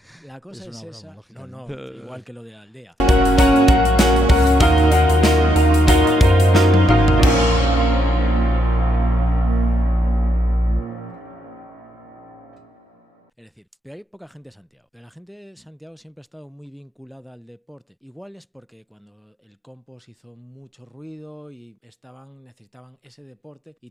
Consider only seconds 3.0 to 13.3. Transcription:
3.00 3.07 C#4 loud
3.00 3.08 F#4 loud
3.00 3.09 A#4 loud
3.00 3.09 F#5 loud
3.07 3.52 F#1 loud
3.07 3.37 F#3 medium
3.07 3.38 A#3 medium
3.07 3.31 C#4 medium
3.07 3.39 C#4 medium
3.07 3.38 F#4 medium
3.07 3.32 F#4 medium
3.07 3.32 A#4 medium
3.07 3.32 F#5 loud
3.07 kick loud
3.07 closed hi-hat medium
3.25 closed hi-hat medium
3.38 3.68 F#3 medium
3.38 3.69 A#3 medium
3.38 3.62 C#4 loud
3.38 3.68 C#4 medium
3.38 3.62 F#4 loud
3.38 3.67 F#4 medium
3.38 3.62 A#4 loud
3.38 3.63 F#5 loud
3.38 kick medium
3.38 closed hi-hat loud
3.56 closed hi-hat soft
3.68 4.26 A#1 loud
3.68 3.98 F#3 soft
3.68 3.99 A#3 medium
3.68 3.92 C#4 medium
3.68 3.99 C#4 medium
3.68 3.99 F#4 medium
3.68 3.92 F#4 medium
3.68 3.93 A#4 medium
3.68 3.93 F#5 loud
3.68 kick loud
3.68 closed hi-hat medium
3.85 closed hi-hat medium
3.98 4.30 F#2 medium
3.98 4.30 C#3 medium
3.98 4.30 F#3 loud
3.98 4.30 A#3 medium
3.98 4.23 C#4 medium
3.98 4.29 C#4 medium
3.98 4.23 F#4 medium
3.98 4.28 F#4 loud
3.98 4.23 A#4 medium
3.98 4.24 F#5 loud
3.98 snare loud
3.98 closed hi-hat loud
4.16 closed hi-hat soft
4.29 4.58 C#2 loud
4.29 4.60 F#3 medium
4.29 4.60 A#3 medium
4.29 4.53 C#4 medium
4.29 4.61 C#4 medium
4.29 4.54 F#4 medium
4.29 4.60 F#4 medium
4.29 4.54 A#4 medium
4.29 4.54 F#5 loud
4.29 kick medium
4.29 open hi-hat medium
4.47 closed hi-hat medium
4.60 5.06 D#2 loud
4.60 4.92 D#3 loud
4.60 5.52 D#3 medium
4.60 4.92 F#3 loud
4.60 4.92 A#3 medium
4.60 4.85 D#4 loud
4.60 4.92 D#4 loud
4.60 4.90 F4 medium
4.60 4.85 F#4 loud
4.60 4.85 A#4 loud
4.60 4.86 F5 loud
4.60 kick loud
4.60 closed hi-hat medium
4.78 closed hi-hat soft
4.91 5.23 A#3 soft
4.91 5.16 D#4 medium
4.91 5.23 D#4 medium
4.91 5.23 F4 medium
4.91 5.17 F#4 medium
4.91 5.17 A#4 medium
4.91 5.17 F#5 loud
4.91 closed hi-hat medium
5.09 5.52 D#2 medium
5.09 closed hi-hat medium
5.22 5.55 D#3 loud
5.22 5.56 F#3 loud
5.22 5.56 A#3 loud
5.22 5.48 D#4 loud
5.22 5.55 D#4 loud
5.22 5.54 F4 loud
5.22 5.49 F#4 medium
5.22 5.49 A#4 medium
5.22 5.49 F5 loud
5.22 snare loud
5.22 closed hi-hat medium
5.54 6.03 D#2 loud
5.54 5.87 A#3 medium
5.54 5.81 D#4 medium
5.54 5.88 D#4 medium
5.54 5.88 F4 medium
5.54 5.81 F#4 medium
5.54 5.81 A#4 medium
5.54 5.81 F5 medium
5.54 closed hi-hat medium
5.74 closed hi-hat medium
5.87 6.21 F#3 medium
5.87 6.21 A#3 medium
5.87 6.13 D#4 loud
5.87 6.21 D#4 medium
5.87 6.19 F4 medium
5.87 6.14 F#4 loud
5.87 6.14 A#4 loud
5.87 6.14 F5 loud
5.87 kick loud
5.87 closed hi-hat loud
6.07 closed hi-hat soft
6.20 6.85 F#2 loud
6.20 6.54 A#3 soft
6.20 6.47 D#4 medium
6.20 6.54 D#4 medium
6.20 6.54 F4 medium
6.20 6.47 F#4 medium
6.20 6.48 A#4 medium
6.20 6.48 C5 medium
6.20 kick loud
6.20 closed hi-hat medium
6.40 closed hi-hat medium
6.54 6.88 D#3 medium
6.54 6.89 F#3 medium
6.54 6.89 A#3 medium
6.54 6.81 D#4 medium
6.54 6.88 D#4 medium
6.54 6.86 F4 loud
6.54 6.81 F#4 medium
6.54 6.81 A#4 medium
6.54 6.82 F5 medium
6.54 snare medium
6.74 high tom medium
6.88 7.21 G#1 loud
6.88 7.24 A#3 medium
6.88 7.15 D#4 loud
6.88 7.23 D#4 medium
6.88 7.23 F4 medium
6.88 7.16 F#4 medium
6.88 7.16 A#4 medium
6.88 7.16 F5 loud
6.88 mid tom medium
7.08 floor tom medium
7.17 11.08 A#2 medium
7.17 11.06 C#4 medium
7.23 10.78 A#1 loud
7.23 11.10 A#1 loud
7.23 11.14 F3 medium
7.23 11.10 A#4 medium
7.23 11.14 F5 loud
7.23 kick loud
7.23 crash loud
7.29 11.19 A#3 medium
7.33 11.24 C#4 medium
7.38 11.29 F4 medium

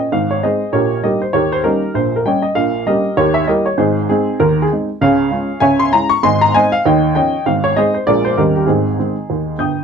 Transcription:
0.00 0.10 D#5 medium
0.12 0.38 G#1 medium
0.12 0.38 G#2 medium
0.12 0.30 F5 medium
0.31 0.42 C#5 medium
0.43 0.60 G#3 soft
0.43 0.60 C4 soft
0.43 0.60 D#4 soft
0.43 0.72 G#4 medium
0.43 0.72 C5 medium
0.43 0.73 D#5 medium
0.72 0.98 A#1 medium
0.72 0.98 A#2 medium
0.72 1.01 G4 medium
0.72 1.01 A#4 medium
0.72 1.03 C#5 medium
1.03 1.20 G3 soft
1.03 1.20 A#3 soft
1.03 1.21 D#4 soft
1.03 1.21 G4 medium
1.03 1.20 A#4 medium
1.03 1.21 D#5 medium
1.22 1.34 C5 medium
1.33 1.60 D#2 soft
1.33 1.60 D#3 medium
1.33 1.51 G4 medium
1.33 1.51 A#4 medium
1.33 1.51 C#5 medium
1.52 1.64 C5 medium
1.64 1.81 G3 soft
1.64 1.81 A#3 soft
1.64 1.82 C#4 soft
1.64 1.93 D#4 medium
1.64 1.93 G4 medium
1.64 1.94 A#4 medium
1.94 2.20 A#1 medium
1.94 2.21 A#2 medium
1.94 2.15 C5 medium
2.16 2.26 A#4 medium
2.25 2.42 G3 soft
2.25 2.43 A#3 soft
2.25 2.43 C#4 soft
2.25 2.43 C#5 medium
2.25 2.41 D#5 medium
2.25 2.43 G5 medium
2.42 2.55 D#5 medium
2.55 2.81 A#1 medium
2.55 2.81 A#2 medium
2.55 2.86 F5 medium
2.86 3.03 G3 soft
2.86 3.04 A#3 soft
2.86 3.04 C#4 soft
2.86 3.15 G4 medium
2.86 3.15 A#4 medium
2.86 3.17 D#5 medium
3.17 3.43 D#2 medium
3.17 3.43 D#3 medium
3.17 3.35 G4 medium
3.17 3.35 A#4 medium
3.17 3.35 C#5 medium
3.34 3.47 E5 medium
3.47 3.64 G3 soft
3.47 3.65 A#3 soft
3.47 3.65 E4 soft
3.47 3.65 G4 medium
3.47 3.65 A#4 medium
3.47 3.66 D#5 medium
3.66 3.78 C#5 medium
3.78 4.04 G#1 medium
3.78 4.04 G#2 medium
3.78 4.07 D#4 medium
3.78 4.07 G#4 medium
3.78 4.08 C5 medium
4.09 4.26 G#3 soft
4.09 4.38 C4 medium
4.09 4.38 D#4 medium
4.09 4.39 G#4 medium
4.40 4.66 D#2 medium
4.40 4.65 D#3 medium
4.40 4.60 A#4 medium
4.62 4.71 G#4 medium
4.72 4.88 G#3 soft
4.72 4.88 C4 soft
4.72 4.89 D#4 medium
5.01 5.27 C#2 medium
5.01 5.27 C#3 medium
5.01 5.59 G#4 medium
5.01 5.59 C#5 medium
5.01 5.62 F5 medium
5.31 5.48 G#3 soft
5.31 5.48 C#4 soft
5.31 5.48 F4 medium
5.60 5.87 C#2 medium
5.60 5.87 C#3 medium
5.60 5.79 C#5 medium
5.60 5.79 E5 medium
5.60 5.79 G#5 loud
5.79 5.92 C6 loud
5.93 6.09 G#3 soft
5.93 6.10 C#4 soft
5.93 6.10 E4 medium
5.93 6.11 A#5 medium
6.10 6.22 C#6 loud
6.23 6.49 G#1 medium
6.23 6.49 G#2 medium
6.23 6.41 D#5 medium
6.23 6.41 G#5 medium
6.23 6.41 C6 loud
6.41 6.53 A#5 loud
6.54 6.71 G#3 soft
6.54 6.71 C4 soft
6.54 6.72 D#4 medium
6.54 6.72 C5 medium
6.54 6.72 D#5 medium
6.54 6.72 G#5 loud
6.72 6.84 F5 loud
6.86 7.11 D#2 medium
6.86 7.11 D#3 medium
6.86 7.14 C#5 medium
6.86 7.14 D#5 medium
6.86 7.14 G5 medium
7.15 7.32 F3 soft
7.15 7.32 C#4 soft
7.15 7.33 D#4 soft
7.15 7.44 C#5 medium
7.15 7.44 D#5 medium
7.15 7.45 G5 medium
7.46 7.72 G#1 medium
7.46 7.72 G#2 medium
7.46 7.64 F5 medium
7.64 7.76 C#5 medium
7.76 7.93 G#3 medium
7.76 7.94 C4 soft
7.76 7.94 D#4 soft
7.76 7.94 G#4 medium
7.76 7.93 C5 medium
7.76 7.94 D#5 medium
7.94 8.06 C5 medium
8.07 8.33 A#1 medium
8.07 8.33 A#2 medium
8.07 8.24 F3 soft
8.07 8.24 G#3 soft
8.07 8.24 A#3 soft
8.07 8.24 G#4 medium
8.07 8.24 A#4 medium
8.07 8.25 D5 loud
8.25 8.37 C5 medium
8.37 8.63 D#2 medium
8.37 8.64 D#3 medium
8.37 8.55 G3 soft
8.37 8.55 C#4 soft
8.37 8.55 D#4 medium
8.37 8.54 G4 medium
8.37 8.56 A#4 medium
8.56 8.68 G4 medium
8.67 8.93 G#1 medium
8.67 8.93 G#2 medium
8.67 8.98 C4 medium
8.67 9.56 D#4 medium
8.67 9.59 G#4 medium
8.98 9.16 D#3 soft
8.98 9.15 G#3 soft
8.98 9.16 C4 medium
9.30 9.55 D#2 medium
9.30 9.55 D#3 medium
9.58 9.84 G1 medium
9.58 9.83 G2 medium
9.58 9.84 G5 medium
9.58 9.84 D#6 medium
9.58 9.84 G6 medium

